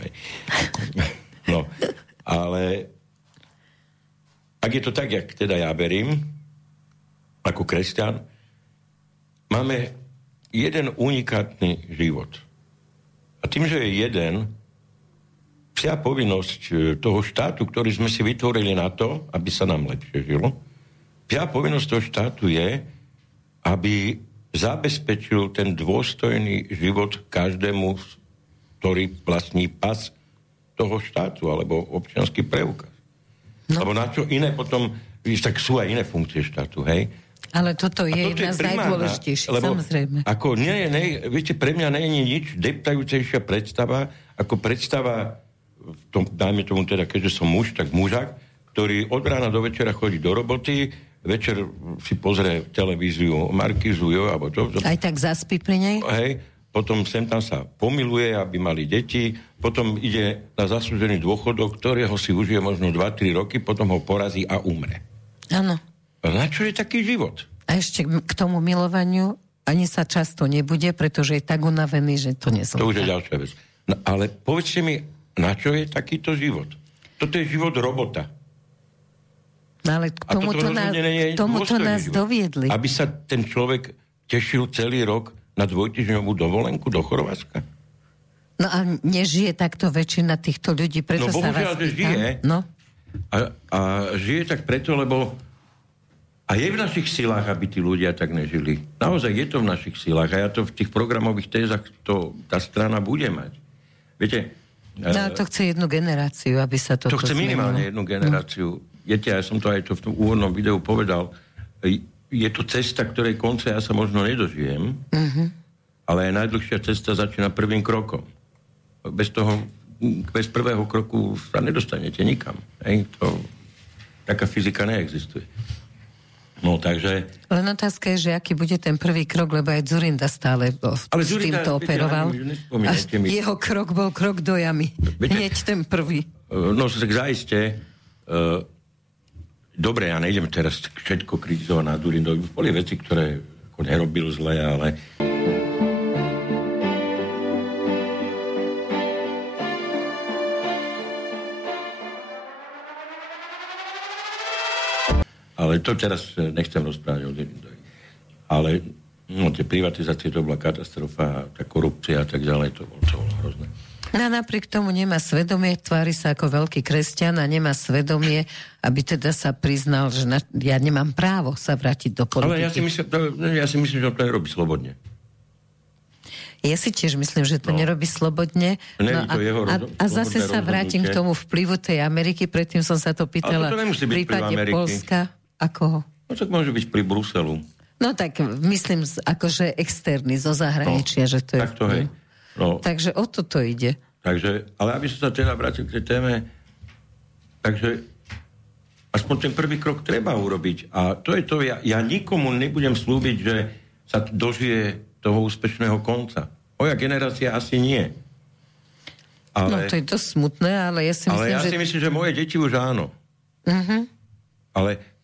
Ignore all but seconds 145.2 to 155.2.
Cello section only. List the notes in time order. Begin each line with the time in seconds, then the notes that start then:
145.45 D2
145.80 D2
146.14 D2
146.49 D2
146.83 G2
147.18 G2
147.52 G2
147.87 G2
148.21 G2
148.56 G2
148.90 G2
149.25 G2
149.59 D2
149.94 D2
150.29 D2
150.63 D2
150.97 D2
151.31 D2
151.66 D2
152.00 D2
155.10 D2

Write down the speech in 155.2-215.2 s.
ale to teraz nechcem rozprávať o Durindovi. Ale no, tie privatizácie, to bola katastrofa, tá korupcia a tak ďalej, to bolo, to bolo hrozné. No napriek tomu nemá svedomie, tvári sa ako veľký kresťan a nemá svedomie, aby teda sa priznal, že na, ja nemám právo sa vrátiť do politiky. Ale ja si myslím, to, ja si myslím že to nerobí slobodne. Ja si tiež myslím, že to no. nerobí slobodne. No a, jeho a, a zase sa vrátim k tomu vplyvu tej Ameriky, predtým som sa to pýtala to v prípade Polska. Ako? No tak môže byť pri Bruselu. No tak myslím, akože externý zo zahraničia, no, že to je... Tak to je. No. Takže o toto ide. Takže, ale aby som sa teda vrátil k tej téme, takže aspoň ten prvý krok treba urobiť. A to je to, ja, ja nikomu nebudem slúbiť, že sa dožije toho úspešného konca. Moja generácia asi nie. Ale, no to je to smutné, ale ja si myslím, ale ja že... si myslím, že moje deti už áno. Uh-huh. Ale